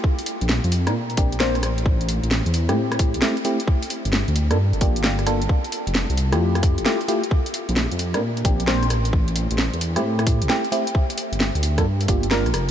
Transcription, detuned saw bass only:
X:1
M:4/4
L:1/16
Q:"Swing 16ths" 1/4=132
K:Aphr
V:1 name="Detuned saw bass" clef=bass
z3 B,,,2 F,,2 B,,3 B,,, B,,,3 A,,,2- | A,,,3 A,,,2 E,,2 A,,4 A,,, z4 | z3 G,,,2 D,,2 G,,2 G,,, B,,, G,,,4- G,,, | z3 F,,,2 C,,2 F,,4 F,,, z4 |
z3 B,,,2 F,,2 B,,3 B,,, B,,,3 A,,,2- | A,,,3 A,,,2 E,,2 A,,4 A,,, z4 | z3 G,,,2 D,,2 G,,3 G,,, G,,,2 B,,, F,,,2 |]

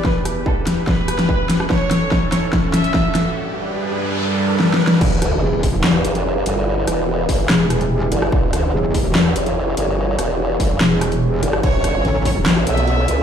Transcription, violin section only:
X:1
M:4/4
L:1/8
Q:1/4=145
K:Edor
V:1 name="Violin section"
B z A z B4 | c3 c z e3 | z8 | z8 |
z8 | z8 | z8 | c3 c z e3 |]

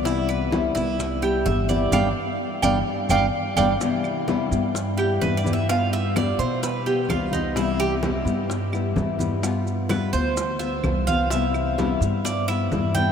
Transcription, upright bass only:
X:1
M:4/4
L:1/8
Q:1/4=128
K:C
V:1 name="Upright bass" clef=bass
C,,3 C,,3 G,,,2 | G,,, z2 G,,, z G,,, z G,,, | z3 G,,3 G,,2- | G,,3 B,,3 C,,2- |
C,,3 G,,3 G,,2- | G,,3 D,,3 C,,2- | C,,3 G,,3 G,,2 |]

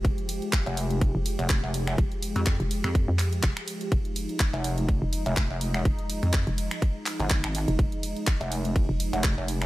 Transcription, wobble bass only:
X:1
M:4/4
L:1/16
Q:"Swing 16ths" 1/4=124
K:Fm
V:1 name="Wobble bass" clef=bass
z4 z F,,,4 z2 F,,,2 F,,,3 | z3 F,,2 z2 F,,2 z6 z | z4 z F,,,4 z2 F,,,2 F,,,3 | z3 F,,2 z6 G,,,2 A,,,2 z |
z4 z F,,,4 z2 F,,,2 F,,,3 |]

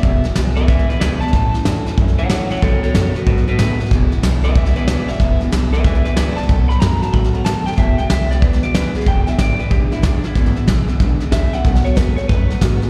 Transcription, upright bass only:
X:1
M:4/4
L:1/8
Q:"Swing" 1/4=186
K:E
V:1 name="Upright bass" clef=bass
E,,, z B,,, z C,, z C,, z | A,,, z E,, z F,, z E,, ^A,,, | B,,, z F,, z G,, z A,, z | E,,, z B,,, z C,, z B,,, G,,, |
E,,, z B,,, z C,, z C,, z | B,,, z F,, z A,, z F,, D,, | E,,, z B,,, z C,, z C,, z | E,,, z G,,, z B,,, z C,, z |
G,,, z B,,, z B,,, z C,, z | B,,, z D,, z F,, z G,, z |]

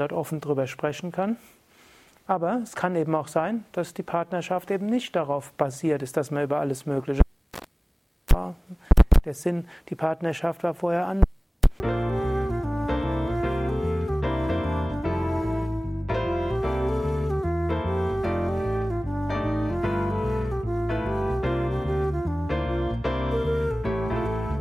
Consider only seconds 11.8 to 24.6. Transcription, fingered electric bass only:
X:1
M:4/4
L:1/8
Q:"Swing" 1/4=150
K:Cmix
V:1 name="Fingered electric bass" clef=bass
B,,,2 C,, B,,, A,,, C,, C,, B,,, | C,,2 E,, D,, C,, F,, E,, G,,, | F,,,2 A,,,2 G,,, A,,, F,,, B,,, | C,,2 D,,2 E,,2 F,, G,,, |
F,,,2 A,,,2 G,,,2 A,,, F,,, | G,,,2 =B,,,2 A,,,2 G,,, B,,, | C,,2 D,,2 E,, D,, C,, B,,, | C,,2 D,, B,,, A,,, B,,, A,,, ^C,, |]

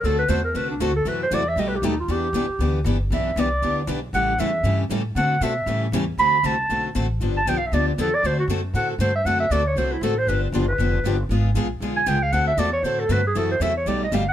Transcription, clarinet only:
X:1
M:4/4
L:1/8
Q:"Swing" 1/4=234
K:Dmix
V:1 name="Clarinet"
A B c _B =B D F A | B c d e (3^d B G ^D =F | G6 z2 | e2 d3 z3 |
f2 e3 z3 | f2 e3 z3 | b2 a3 z3 | z a (3g =f e d =F A d |
c F z2 f A c e | f e d ^c =c E A c | B D =F B4- B | z4 z ^g =g ^e |
f e d ^c =c A B ^G | A c e ^c d ^d =f ^f |]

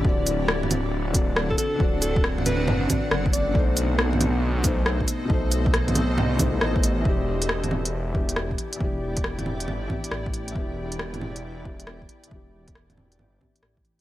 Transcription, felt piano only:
X:1
M:4/4
L:1/16
Q:"Swing 16ths" 1/4=137
K:Dmix
V:1 name="Felt piano"
[D,CFd]8- [D,CFd]2 [D,CFd] z4 z | [D,CFd]8- [D,CFd]2 [D,CFd] z4 z | [B,,A,^Dc]8- [B,,A,Dc]2 [B,,A,Dc] z4 z | [B,,A,^Dc]8- [B,,A,Dc]2 [B,,A,Dc] [B,,A,Dc]4- [B,,A,Dc] |
[E,B,DG]8- [E,B,DG]2 [E,B,DG] z4 z | [E,B,DG]8- [E,B,DG]2 [E,B,DG] z4 z | [E,B,DG]8- [E,B,DG]2 [E,B,DG] z4 z | [E,B,DG]8- [E,B,DG]2 [E,B,DG] z4 z |]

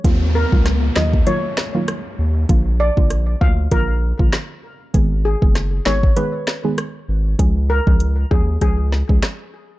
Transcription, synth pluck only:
X:1
M:4/4
L:1/16
Q:"Swing 16ths" 1/4=98
K:Ebm
V:1 name="Synth pluck"
[E,G,B,F] z2 [E,G,B,F]3 [E,G,B,F]2 [E,G,B,F]3 [E,G,B,F] z4 | [=D,F,B,F] z2 [D,F,B,F]3 [D,F,B,F]2 [D,F,B,F]3 [D,F,B,F] z4 | [E,A,CA] z2 [E,A,CA]3 [E,A,CA]2 [E,A,CA]3 [E,A,CA] z4 | [F,A,DA] z2 [F,A,DA]3 [F,A,DA]2 [F,A,DA]3 [F,A,DA] z4 |]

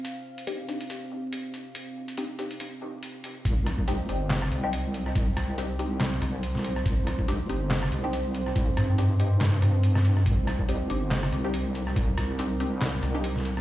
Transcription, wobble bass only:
X:1
M:4/4
L:1/8
Q:"Swing 16ths" 1/4=141
K:Cm
V:1 name="Wobble bass" clef=bass
z8 | z8 | C,,3 G,,,2 C,,3- | C,, C,,4 C,,3 |
C,,3 G,,,2 C,,3- | C,, G,,4 G,,3 | C,,3 G,,,2 C,,3- | C,, C,,4 C,,3 |]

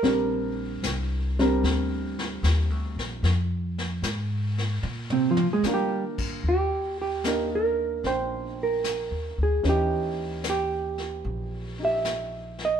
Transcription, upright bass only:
X:1
M:4/4
L:1/8
Q:"Swing" 1/4=75
K:Bb
V:1 name="Upright bass" clef=bass
B,,,2 C,,2 D,,2 (3E,, D,, B,,, | F,,2 _A,,2 B,,2 D,2 | [K:Eb] E,,4 B,,,2- (3B,,, E,, D,, | E,,4 B,,,4 |]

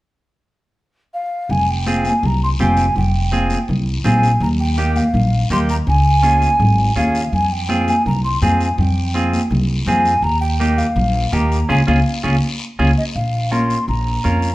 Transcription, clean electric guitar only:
X:1
M:4/4
L:1/8
Q:1/4=165
K:Fm
V:1 name="Clean electric guitar"
z8 | z2 [CFA] z3 [CFG] z | z2 [CFA] z3 [CFA] z | z2 [B,EG] z3 [B,EG] z |
z2 [DFA] z3 [DFA] z | z2 [CFA] z3 [CFA] z | z2 [CFA] z3 [CFA] z | z2 [B,EG] z3 [B,EG] z |
[DFA] [DFA] z [DFA] z2 [DFA] z | z2 [DFB] z3 [DFB] z |]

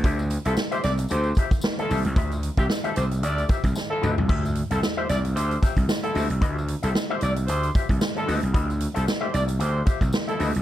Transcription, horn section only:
X:1
M:4/4
L:1/16
Q:"Swing 16ths" 1/4=113
K:Dm
V:1 name="Horn section"
z3 [F,EA] z [A,Gc] [A,Gd] z [A,Gc]2 z3 [F,EA]2 z | z3 [E,CG] z [F,EA] [A,Gc] z [A,Gd]2 z3 [F,EA]2 z | z3 [F,EA] z [A,Gc] [A,Gd] z [A,Gc]2 z3 [F,EA]2 z | z3 [F,EA] z [A,Gc] [A,Gd] z [A,Gc]2 z3 [F,EA]2 z |
z3 [F,EA] z [A,Gc] [A,Gd] z [A,Gc]2 z3 [F,EA]2 z |]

